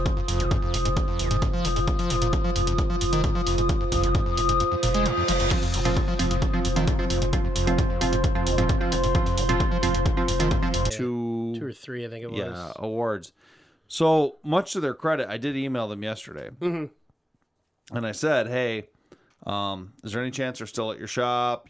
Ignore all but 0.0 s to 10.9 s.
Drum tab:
CC |----------------|----------------|----------------|x---------------|
HH |x-oxx-oxx-oxx-oo|xooxx-oxx-oxx-ox|x-oxx-oxx-oxx-oo|xooxx-oxx-oxx-ox|
BD |o---o---o---o---|o---o---o---o---|o-o-o-----------|o---o---o---o---|

CC |----------------|----------------|
HH |x-oxx-oxx-oxx-oo|xooxx-oxx-oxx-ox|
BD |o---o---o---o---|o---o---o---o---|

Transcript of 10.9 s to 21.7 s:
two, Two or three, I think it was. yeah awards. So much to their credit, I did email them yesterday, Mm-hmm. And I said, "Hey, um, is there any chance they're still at your shop?